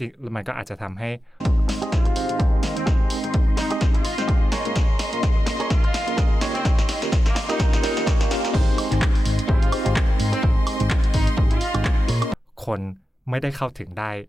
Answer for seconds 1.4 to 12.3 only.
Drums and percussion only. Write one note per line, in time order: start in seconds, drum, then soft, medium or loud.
1.45 kick loud
1.45 closed hi-hat medium
1.69 snare soft
1.69 open hi-hat loud
1.82 closed hi-hat medium
1.92 kick loud
1.92 snare soft
1.92 closed hi-hat medium
2.05 closed hi-hat soft
2.16 open hi-hat loud
2.29 closed hi-hat medium
2.40 kick loud
2.40 closed hi-hat medium
2.63 snare medium
2.63 open hi-hat loud
2.77 closed hi-hat medium
2.87 kick loud
2.87 snare medium
2.87 closed hi-hat medium
3.10 open hi-hat loud
3.24 closed hi-hat medium
3.34 kick loud
3.34 closed hi-hat medium
3.57 snare medium
3.57 open hi-hat loud
3.71 closed hi-hat medium
3.81 kick loud
3.81 snare medium
3.81 closed hi-hat medium
3.94 closed hi-hat soft
4.05 open hi-hat loud
4.18 snare medium
4.18 closed hi-hat medium
4.29 kick loud
4.29 closed hi-hat medium
4.52 snare medium
4.52 open hi-hat loud
4.65 closed hi-hat medium
4.76 kick loud
4.76 snare medium
4.76 closed hi-hat medium
4.99 snare medium
4.99 open hi-hat loud
5.13 closed hi-hat medium
5.23 kick loud
5.23 snare medium
5.23 closed hi-hat medium
5.47 snare medium
5.47 open hi-hat loud
5.60 closed hi-hat medium
5.70 kick loud
5.70 snare medium
5.70 closed hi-hat medium
5.84 closed hi-hat soft
5.94 snare medium
5.94 open hi-hat loud
6.08 closed hi-hat medium
6.18 kick loud
6.18 snare medium
6.18 closed hi-hat medium
6.41 snare medium
6.41 open hi-hat loud
6.55 closed hi-hat medium
6.65 kick loud
6.65 snare medium
6.65 closed hi-hat medium
6.78 snare medium
6.89 snare medium
6.89 open hi-hat loud
7.02 snare medium
7.02 closed hi-hat soft
7.12 kick loud
7.12 snare loud
7.12 closed hi-hat medium
7.26 snare medium
7.26 closed hi-hat soft
7.36 snare loud
7.36 open hi-hat loud
7.49 snare medium
7.49 closed hi-hat medium
7.60 kick loud
7.60 snare loud
7.60 closed hi-hat medium
7.73 snare medium
7.73 closed hi-hat soft
7.83 snare loud
7.83 open hi-hat loud
7.97 snare loud
7.97 closed hi-hat medium
8.07 kick loud
8.07 snare loud
8.07 closed hi-hat medium
8.21 snare loud
8.21 closed hi-hat soft
8.31 snare loud
8.31 open hi-hat loud
8.45 snare medium
8.45 closed hi-hat soft
8.54 kick loud
8.54 crash loud
8.78 open hi-hat loud
8.78 high woodblock medium
8.92 clap soft
8.92 closed hi-hat medium
9.02 kick loud
9.02 clap loud
9.15 open hi-hat medium
9.25 open hi-hat loud
9.39 closed hi-hat medium
9.49 kick loud
9.62 closed hi-hat medium
9.72 open hi-hat loud
9.72 high woodblock medium
9.86 closed hi-hat medium
9.96 kick loud
9.96 clap loud
10.20 open hi-hat loud
10.33 closed hi-hat medium
10.43 kick loud
10.67 open hi-hat loud
10.67 high woodblock medium
10.80 closed hi-hat medium
10.90 kick loud
10.90 clap loud
11.04 closed hi-hat medium
11.14 kick medium
11.14 open hi-hat loud
11.27 closed hi-hat medium
11.38 kick loud
11.51 closed hi-hat medium
11.61 open hi-hat loud
11.75 closed hi-hat medium
11.75 high woodblock medium
11.85 kick loud
11.85 clap loud
12.08 open hi-hat loud
12.22 closed hi-hat medium
12.22 high woodblock medium